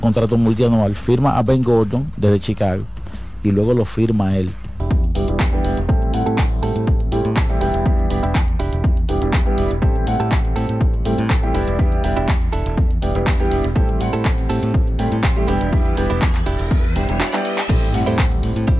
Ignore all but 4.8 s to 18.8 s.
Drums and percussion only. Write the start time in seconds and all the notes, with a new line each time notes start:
4.91 kick, closed hi-hat
5.04 closed hi-hat
5.15 open hi-hat
5.28 closed hi-hat
5.40 kick, clap, closed hi-hat
5.53 closed hi-hat
5.64 open hi-hat
5.77 closed hi-hat
5.89 kick, closed hi-hat
6.02 closed hi-hat
6.14 open hi-hat
6.27 closed hi-hat
6.38 kick, clap, closed hi-hat
6.51 closed hi-hat
6.63 open hi-hat
6.76 closed hi-hat
6.87 kick, closed hi-hat
7.00 closed hi-hat
7.12 open hi-hat
7.25 closed hi-hat
7.37 kick, clap, closed hi-hat
7.50 closed hi-hat
7.61 open hi-hat
7.74 closed hi-hat
7.86 kick, closed hi-hat
7.99 closed hi-hat
8.10 open hi-hat
8.23 closed hi-hat
8.35 kick, clap, closed hi-hat
8.48 closed hi-hat
8.60 open hi-hat
8.73 closed hi-hat
8.84 kick, closed hi-hat
8.97 closed hi-hat
9.09 open hi-hat
9.22 closed hi-hat
9.33 kick, clap, closed hi-hat
9.46 closed hi-hat
9.58 open hi-hat
9.71 closed hi-hat
9.82 kick, closed hi-hat
9.95 closed hi-hat
10.07 open hi-hat
10.20 closed hi-hat
10.32 kick, clap, closed hi-hat
10.45 closed hi-hat
10.56 open hi-hat
10.69 closed hi-hat
10.81 kick, closed hi-hat
10.94 closed hi-hat
11.05 open hi-hat
11.18 closed hi-hat
11.30 kick, clap, closed hi-hat
11.43 closed hi-hat
11.55 open hi-hat
11.68 closed hi-hat
11.79 kick, closed hi-hat
11.92 closed hi-hat
12.04 open hi-hat
12.17 closed hi-hat
12.28 kick, clap, closed hi-hat
12.42 closed hi-hat
12.53 open hi-hat
12.66 closed hi-hat
12.78 kick, closed hi-hat
12.91 closed hi-hat
13.02 open hi-hat
13.15 closed hi-hat
13.27 kick, clap, closed hi-hat
13.40 closed hi-hat
13.51 open hi-hat
13.64 closed hi-hat
13.76 kick, closed hi-hat
13.89 closed hi-hat
14.01 open hi-hat
14.14 closed hi-hat
14.25 kick, clap, closed hi-hat
14.38 closed hi-hat
14.50 open hi-hat
14.63 closed hi-hat
14.74 kick, closed hi-hat
14.87 closed hi-hat
14.99 open hi-hat
15.12 closed hi-hat
15.23 kick, clap, closed hi-hat
15.37 closed hi-hat
15.48 open hi-hat
15.61 closed hi-hat
15.73 kick, closed hi-hat
15.86 closed hi-hat
15.97 open hi-hat
16.10 closed hi-hat
16.22 kick, clap, closed hi-hat
16.35 clap, closed hi-hat
16.46 open hi-hat
16.59 closed hi-hat
16.71 kick, closed hi-hat
16.84 closed hi-hat
16.96 open hi-hat
17.09 closed hi-hat
17.20 clap, closed hi-hat
17.33 clap, closed hi-hat
17.45 open hi-hat
17.58 clap, closed hi-hat
17.69 kick, closed hi-hat, crash
17.83 closed hi-hat
17.94 open hi-hat
18.07 closed hi-hat
18.19 kick, clap, closed hi-hat
18.32 closed hi-hat
18.43 open hi-hat
18.56 closed hi-hat
18.68 kick, closed hi-hat